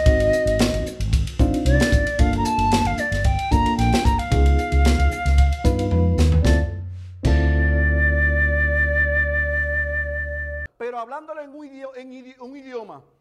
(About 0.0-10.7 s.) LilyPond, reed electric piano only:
\new Staff \with { instrumentName = "Reed electric piano" } { \time 4/4 \key d \minor \tempo 4 = 113 << { r1 | r1 | r2. b'4 | r1 |
r1 | } \\ { <bis dis' fis'>4. r4 <bis d' dis' f'>4 r8 | <bes d' f' a'>4. r4 <bes d' f' a'>4 r8 | <b dis' eis' gis'>4. r4 <b dis' eis' b'>4 r8 | <c' e' f' a'>8 r4 <c' e' f' a'>2~ <c' e' f' a'>8~ |
<c' e' f' a'>1 | } >> }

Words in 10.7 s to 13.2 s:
Pero hablándole en un idioma,